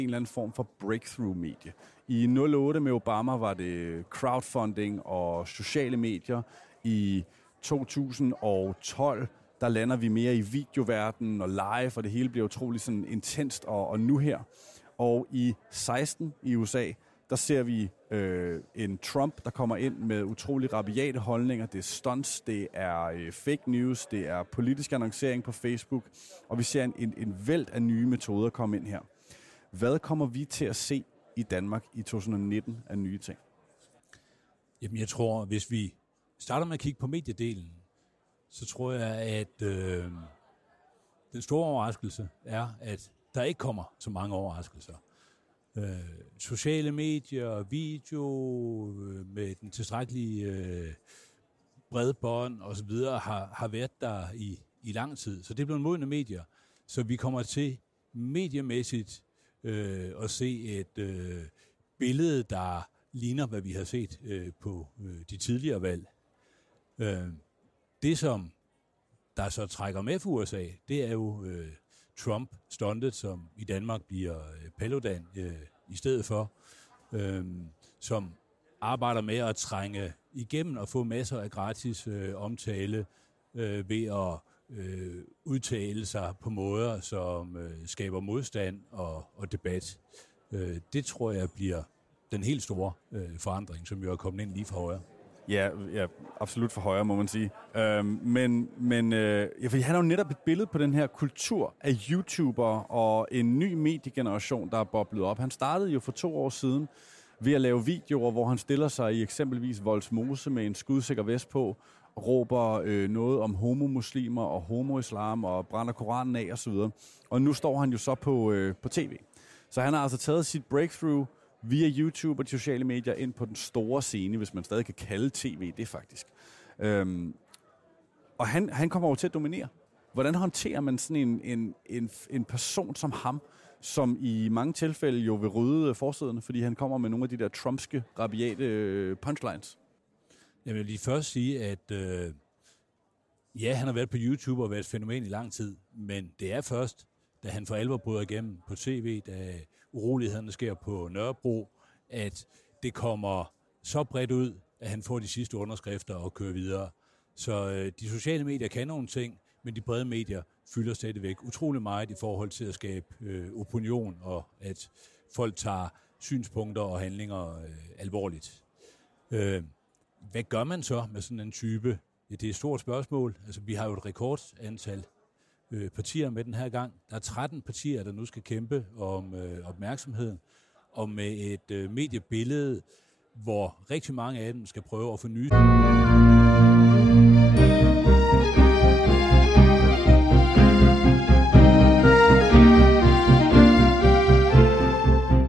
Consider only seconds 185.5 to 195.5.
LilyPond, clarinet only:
\new Staff \with { instrumentName = "Clarinet" } { \time 4/4 \key bes \phrygian \tempo 4 = 120 r1 | \key ees \major ees'4 bes'8. aes'16 g'4 f'8. aes'16 | g'8. f'16 ees'8 f'2 r8 | ees'4 bes'8. aes'16 g'4 f'8. ees'16 |
f'4 g'4 a'4. r8 | }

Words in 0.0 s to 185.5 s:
eller anden form for breakthrough-medie. I 08 med Obama var det crowdfunding og sociale medier. I 2012 der lander vi mere i videoverdenen og live, og det hele bliver utrolig sådan intenst og, og nu her. Og i 16 i USA, der ser vi øh, en Trump, der kommer ind med utrolig rabiate holdninger. Det er stunts, det er øh, fake news, det er politisk annoncering på Facebook, og vi ser en, en, en væld af nye metoder komme ind her. Hvad kommer vi til at se i Danmark i 2019 af nye ting? Jamen jeg tror, hvis vi starter med at kigge på mediedelen, så tror jeg, at øh, den store overraskelse er, at der ikke kommer så mange overraskelser. Øh, sociale medier, video øh, med den tilstrækkelige øh, bredbånd og så videre har, har været der i, i lang tid. Så det er blevet modne medier. Så vi kommer til mediemæssigt øh, at se et øh, billede, der ligner, hvad vi har set øh, på øh, de tidligere valg. Øh, det, som der så trækker med for USA, det er jo øh, Trump stuntet, som i Danmark bliver øh, Paludan øh, i stedet for, øh, som arbejder med at trænge igennem og få masser af gratis øh, omtale øh, ved at øh, udtale sig på måder, som øh, skaber modstand og, og debat. Øh, det tror jeg bliver den helt store øh, forandring, som jo er kommet ind lige fra højre. Ja, ja, absolut for højre, må man sige. Øhm, men men øh, ja, fordi han har jo netop et billede på den her kultur af YouTuber og en ny mediegeneration, der er boblet op. Han startede jo for to år siden ved at lave videoer, hvor han stiller sig i eksempelvis Voldsmose med en skudsikker vest på, og råber øh, noget om homomuslimer og homoislam og brænder Koranen af osv. Og nu står han jo så på, øh, på tv. Så han har altså taget sit breakthrough via YouTube og de sociale medier ind på den store scene, hvis man stadig kan kalde tv det faktisk. Øhm, og han, han kommer over til at dominere. Hvordan håndterer man sådan en, en, en, en person som ham, som i mange tilfælde jo vil rydde forsiderne, fordi han kommer med nogle af de der trumpske, rabiate øh, punchlines? Jeg vil lige først sige, at øh, ja, han har været på YouTube og været et fænomen i lang tid, men det er først da han for alvor bryder igennem på tv, da urolighederne sker på Nørrebro, at det kommer så bredt ud, at han får de sidste underskrifter og kører videre. Så øh, de sociale medier kan nogle ting, men de brede medier fylder stadigvæk utrolig meget i forhold til at skabe øh, opinion, og at folk tager synspunkter og handlinger øh, alvorligt. Øh, hvad gør man så med sådan en type? Ja, det er et stort spørgsmål. Altså, vi har jo et rekordantal øh, partier med den her gang. Der er 13 partier, der nu skal kæmpe om øh, opmærksomheden, og med et øh, mediebillede, hvor rigtig mange af dem skal prøve at få nye